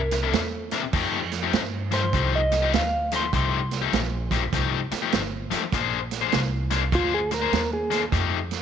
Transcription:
Already playing: C2 A#4
0.11 muted overdriven electric guitar stroke, snare, closed hi-hat
0.23 C3 A#3 D4 E4
0.29 A4
0.33 E2, snare, closed hi-hat
0.71 C3 A#3 D4 E4, snare, closed hi-hat
0.83 muted overdriven electric guitar stroke
0.93 F2 F3 A3 D#4 G4, kick, snare, crash
1.31 snare, closed hi-hat
1.43 F3 A3 D#4 G4
1.53 G2, snare, closed hi-hat
1.91 F3 A3 D#4 G4 C5, snare, closed hi-hat
2.03 muted overdriven electric guitar stroke
2.13 C2 F3 A3 D#4 G4, kick, closed hi-hat
2.35 D#5
2.52 muted overdriven electric guitar stroke, snare, closed hi-hat
2.62 F3 A3 D#4 G4
2.73 D2 F5, snare, closed hi-hat
3.11 F3 A3 D#4 G4, snare, closed hi-hat
3.16 C6
3.24 muted overdriven electric guitar stroke
3.33 C2 F3 A3 D#4 G4 C6, kick, closed hi-hat
3.71 snare, closed hi-hat
3.82 F3 A3 D#4 G4
3.92 A#1, snare, closed hi-hat
4.31 F3 A3 D#4 G4, kick, snare, closed hi-hat
4.43 muted overdriven electric guitar stroke
4.53 C2 F3 A3 D#4 G4, kick, snare, closed hi-hat
4.91 muted upright bass stroke, muted overdriven electric guitar stroke, snare, closed hi-hat
5.02 F3 A3 D#4 G4
5.12 G1, snare, closed hi-hat
5.51 F3 A3 D#4 G4, muted upright bass stroke, snare, closed hi-hat
5.62 muted overdriven electric guitar stroke
5.72 A#1 A#3 D4 G#4 C5, kick, snare, closed hi-hat
6.11 snare, closed hi-hat
6.21 A#3 D4 G#4 C5
6.32 C2, snare, closed hi-hat
6.70 A#3 D4 G#4 C5, snare, closed hi-hat
6.82 muted overdriven electric guitar stroke
6.92 D2 A#3 D4 F4 G#4 C5, kick, closed hi-hat
7.14 G#4
7.31 A#4, muted overdriven electric guitar stroke, snare, closed hi-hat
7.42 A#3 D4 G#4 C5
7.52 D#2, snare, closed hi-hat
7.73 G#4
7.91 A#3 D4 G#4 C5, snare, closed hi-hat
8.02 muted overdriven electric guitar stroke
8.12 F2 F3 A3 D#4 G4, kick, snare, closed hi-hat
8.51 snare, closed hi-hat

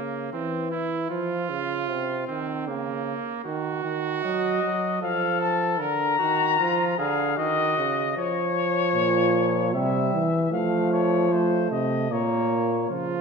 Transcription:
Already playing: C#3 A#3
0.33 E3 C4
0.71 E4
1.10 F3 F4
1.50 C#3
1.89 C3
2.27 D#3 C4
2.67 C#3 A#3
3.44 D#3 F#4
3.85 D#3
4.22 F#3 D#5
4.63 F#3
5.01 F3 A4 F5
5.41 A5
5.80 D3 A#4 A#5
6.19 D#3 F#4
6.58 F3 F4
6.98 D3 G#4 F5
7.37 D#3 F#4 D#5
7.78 C#3
8.17 F3 C#5
8.95 A#2
9.73 C3 G3 E5
10.13 E3
10.52 F3 A3 F5
10.92 C#5
11.31 A3 C5
11.71 C3 D#5
12.10 A#2 A#3 C#5
12.89 C#3 F3 F4

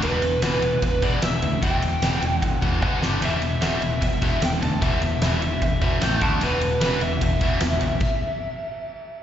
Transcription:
0.02 E1 E2 B2 E3 B4, ride
0.22 E2 B2, ride
0.42 E1 E2 B2 E3 B4, snare, ride
0.61 E1 E2 B2 E3, ride
0.82 E1 E2 B2 B4, kick, ride
1.02 E1 E2 B2 E3 D5, kick, ride
1.22 E1 E2 B2 E3 E5, snare, ride
1.42 D2 E2 B2, ride
1.62 E1 E2 B2 E3 G5, kick, ride
1.82 E2 B2, ride
2.02 E1 E2 B2 E3, snare, ride
2.21 E1 E2 B2 E3, ride
2.39 E1 E2 F#5, kick, ride
2.43 B2
2.61 E1 E2 B2 E3, kick, ride
2.81 B1 B2 F#3 B3, kick
3.01 G1 G2 D3 G3, snare
3.21 E1 E2 B2 E3 E5, ride
3.42 E2 B2, ride
3.61 E1 E2 B2 E3 E5, snare, ride
3.81 E1 E2 B2 E3, ride
4.01 E1 E2 B2 E5, kick, ride
4.21 E1 E2 B2 E3, kick, ride
4.41 E1 E2 B2 E3 G5, snare, ride
4.61 D2 E2 B2 A5, ride
4.81 E1 E2 B2 E3 E5, kick, ride
5.02 E2 B2, ride
5.22 E1 E2 B2 E3 E5, snare, ride
5.41 E1 E2 B2 E3, ride
5.62 E1 E2 B2 E5, kick, ride
5.81 E1 E2 B2 E3 E5, kick, ride
6.01 A1 A2 E3 A3 G5, snare, ride
6.21 D2 D3 A3 D4 A5, kick, ride
6.41 E1 E2 B2 E3 B4, ride
6.61 E2 B2, ride
6.81 E1 E2 B2 E3 B4, snare, ride
7.00 E1 E2 B2 E3 E5, ride
7.21 E1 E2 B2, kick, ride
7.41 E1 E2 B2 E3, kick, ride
7.60 E1 E2 B2 E3, snare, ride
7.81 A#1 E2 B2, ride
8.00 kick, crash

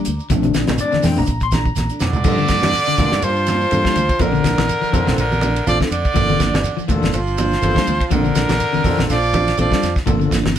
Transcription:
Already playing: G3 A#5 D6
0.05 D2, closed hi-hat, shekere
0.19 shekere
0.30 A#1 F3 A3 C4 D4, kick, closed hi-hat, low conga, shekere
0.43 D3, closed hi-hat, high conga, shekere
0.54 A#1 F3 A3 D4, snare, closed hi-hat, shekere
0.67 A#1 E3, snare, closed hi-hat, high conga, shekere
0.78 D5, closed hi-hat, shekere
0.91 D3, muted fingered electric bass stroke, snare, high conga, shekere
1.02 F2 E3 A3 C4 D4 G5, snare, open hi-hat, high conga, low conga, shekere
1.16 A#1 A3 D4 A#5, low conga, shekere
1.26 A#1, kick, closed hi-hat, shekere
1.40 C6, kick, closed hi-hat, shekere
1.51 F3 A3 D4 A#5, kick, snare, closed hi-hat, high conga, shekere
1.65 kick, shekere
1.75 A#1, snare, closed hi-hat, high conga, shekere
1.89 A3 D4, closed hi-hat, shekere
2.00 F2 D3 D5, snare, low conga, shekere
2.13 floor tom, low conga, shekere
2.24 G2 F3 A#3 D4 F4 A4, kick, crash, low conga, shekere
2.38 D3, shekere
2.48 G2 F3 A#3 D4, kick, snare, ride bell, shekere
2.62 G2 E3, snare, high conga, shekere
2.73 ride bell, shekere
2.87 D3, muted fingered electric bass stroke, shekere
2.98 D2 E3 A#3 D4 F4 G4, kick, snare, ride bell, high conga, low conga, shekere
3.11 G2 A#3 D4, snare, shekere
3.22 G2 F3 C5, ride bell, shekere
3.36 shekere
3.47 A#3 D4, snare, ride bell, high conga, shekere
3.61 shekere
3.71 G2 A#3 D4 F4 A4, ride bell, high conga, shekere
3.84 G3 A#3 D4, kick, snare, shekere
3.96 D2, ride bell, high conga, shekere
4.09 kick, ride bell, shekere
4.19 A#1 D3 F3 A3 C4 D4 F4 A4 A#4, kick, ride bell, low conga, shekere
4.32 D3, shekere
4.44 A#1 F3 A3 D4, kick, snare, ride bell, shekere
4.58 A#1 E3, snare, ride bell, high conga, shekere
4.69 ride bell, shekere
4.81 F3, muted fingered electric bass stroke, shekere
4.93 F2 E3 C4 D4 F4 A4, kick, ride bell, high conga, low conga, shekere
5.06 A#1 A3 D4, muted clean electric guitar stroke, snare, low conga, shekere
5.18 A#1 D3 A#4, ride bell, shekere
5.32 high conga, shekere
5.41 F3 A3 D4, ride bell, high conga, shekere
5.56 ride bell, shekere
5.67 A#1 F3 C4 D4 F4 A4 D5, ride bell, high conga, shekere
5.80 A3 D4, kick, snare, shekere
5.91 F2 D3 D5, ride bell, shekere
6.05 kick, shekere
6.14 G1 F3 A#3 D4 F4 A4, kick, ride bell, low conga, shekere
6.29 D3, high conga, shekere
6.39 G1 F3 A#3 D4, kick, snare, ride bell, shekere
6.53 G1, snare, high conga, shekere
6.64 ride bell, shekere
6.77 F3, muted fingered electric bass stroke, shekere
6.88 D2 E3 A#3 D4 F4 A4, kick, ride bell, high conga, low conga, shekere
7.02 G1 F3 A#3 D4, snare, low conga, shekere
7.13 G1 F3 C5, ride bell, shekere
7.27 shekere
7.37 F3 A#3 D4, ride bell, high conga, shekere
7.51 snare, shekere
7.61 G1 A#3 D4 F4 A4, ride bell, high conga, shekere
7.75 G3 A#3 D4, kick, snare, shekere
7.87 D2, ride bell, high conga, shekere
8.01 kick, ride bell, shekere
8.11 A#1 D3 F3 A3 C4 D4 F4 A4 A#4, kick, ride bell, low conga, shekere
8.24 D3, shekere
8.35 A#1 F3 A3 D4, snare, ride bell, shekere
8.49 A#1 E3, snare, ride bell, high conga, shekere
8.60 ride bell, shekere
8.73 D3, muted fingered electric bass stroke, high conga, shekere
8.83 F2 E3 C4 D4 F4 A4, kick, open hi-hat, high conga, low conga, shekere
8.97 A#1 F3 A3 D4, snare, low conga, shekere
9.10 A#1 F3 D5, snare, ride bell, shekere
9.23 shekere
9.33 F3 A3 D4, kick, ride bell, high conga, shekere
9.47 snare, ride bell, shekere
9.57 A#1 F3 C4 D4 F4 A4 D5, ride bell, high conga, shekere
9.71 G3 A3 D4, kick, snare, shekere
9.83 F2, snare, ride bell, shekere
9.96 kick, snare, shekere
10.06 G1 F3 A#3 D4 F4 A4, kick, ride bell, low conga, shekere
10.20 D3, shekere
10.30 G1 F3 A#3 D4, kick, snare, ride bell, shekere
10.44 G1 E3, snare, high conga, shekere

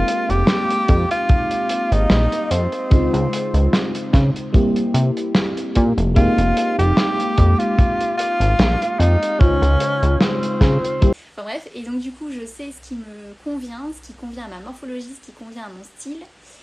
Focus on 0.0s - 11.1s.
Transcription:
Already playing: G#3 A#3 C4 D#4 F4 G4
0.08 closed hi-hat
0.29 F1 G4, closed hi-hat
0.47 snare, closed hi-hat
0.70 closed hi-hat
0.88 F2, kick, closed hi-hat
1.11 F4, closed hi-hat
1.29 kick, closed hi-hat
1.51 closed hi-hat
1.69 closed hi-hat
1.92 G#1 D#4, closed hi-hat
2.10 A#1, snare, closed hi-hat
2.32 closed hi-hat
2.51 F2 C4, closed hi-hat
2.72 closed hi-hat
2.90 C#2 C#3 G#3 C4 D#4 F4, kick, closed hi-hat
3.14 C#2, closed hi-hat
3.33 closed hi-hat
3.54 C#2, closed hi-hat
3.73 snare, closed hi-hat
3.95 closed hi-hat
4.13 C#3, kick, snare, closed hi-hat
4.36 closed hi-hat
4.52 G3 A#3 C4 E4 G4, kick, closed hi-hat
4.76 closed hi-hat
4.94 C3, closed hi-hat
5.17 closed hi-hat
5.35 snare, closed hi-hat
5.57 closed hi-hat
5.75 A#2, kick, closed hi-hat
5.97 F1, closed hi-hat
6.15 G#3 A#3 C4 D#4 F4 G4, kick, closed hi-hat
6.38 F1, closed hi-hat
6.57 closed hi-hat
6.78 F1 G4, closed hi-hat
6.97 snare, closed hi-hat
7.20 closed hi-hat
7.38 F2, kick, closed hi-hat
7.59 F4, closed hi-hat
7.78 kick, closed hi-hat
8.00 closed hi-hat
8.17 F4, closed hi-hat
8.40 G#1, closed hi-hat
8.59 A#1, snare, closed hi-hat
8.82 closed hi-hat
8.99 F2 D#4, closed hi-hat
9.22 closed hi-hat
9.39 C#2 C#3 G#3 C#4 D#4 F4 C5, kick, closed hi-hat
9.62 C#2, closed hi-hat
9.80 closed hi-hat
10.02 C#2, closed hi-hat
10.21 C4, snare, closed hi-hat
10.43 closed hi-hat
10.61 C#3, kick, snare, closed hi-hat
10.85 closed hi-hat
11.01 G3 A#3 C4 E4 G4, kick, closed hi-hat

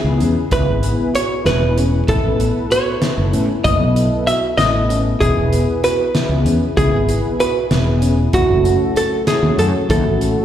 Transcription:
Already playing: B3 E4 G#4 B4
0.04 C#2
0.20 E2 C#4, closed hi-hat
0.51 C#2 B3 E4 G#4 B4, kick, closed hi-hat
0.67 G#1
0.83 closed hi-hat
1.14 F#4 C#5, closed hi-hat
1.44 E1 B3 E4 G#4 B4, snare, closed hi-hat
1.77 C#4, closed hi-hat
2.07 A1 B3 E4 A4 B4, kick, closed hi-hat
2.23 A1
2.40 closed hi-hat
2.71 F#4 C#5, closed hi-hat
3.01 B3 E4 A4 B4, snare, closed hi-hat
3.18 F#1
3.33 A2 C#4, closed hi-hat
3.64 F#1 B3 E4 A4 B4 D#5, kick, closed hi-hat
3.80 B1
3.96 closed hi-hat
4.27 F#4 E5, closed hi-hat
4.57 A1 B3 E4 A4 B4 D#5, snare, closed hi-hat
4.90 C#4, closed hi-hat
5.20 E1 B3 E4 G#4 B4, kick, closed hi-hat
5.35 E1
5.53 closed hi-hat
5.84 F#4 B4, closed hi-hat
6.14 B3 E4 G#4 B4, snare, closed hi-hat
6.29 C#2
6.45 E2 C#4, closed hi-hat
6.76 C#2 B3 E4 G#4 B4, kick, closed hi-hat
6.92 G#1
7.09 closed hi-hat
7.40 F#4 B4, closed hi-hat
7.70 E1 B3 E4 G#4 B4, snare, closed hi-hat
8.02 C#4, closed hi-hat
8.32 F#1 A3 C#4 E4 F#4 A4, kick, closed hi-hat
8.49 F#1
8.65 closed hi-hat
8.96 F#4 A4, closed hi-hat
9.26 A3 C#4 E4 F#4 G#4 C#5, snare, closed hi-hat
9.43 D#2
9.58 F#2 C#4 A4, closed hi-hat
9.89 D#2 A3 C#4 E4 F#4 A4, kick, closed hi-hat
10.04 A1
10.21 closed hi-hat

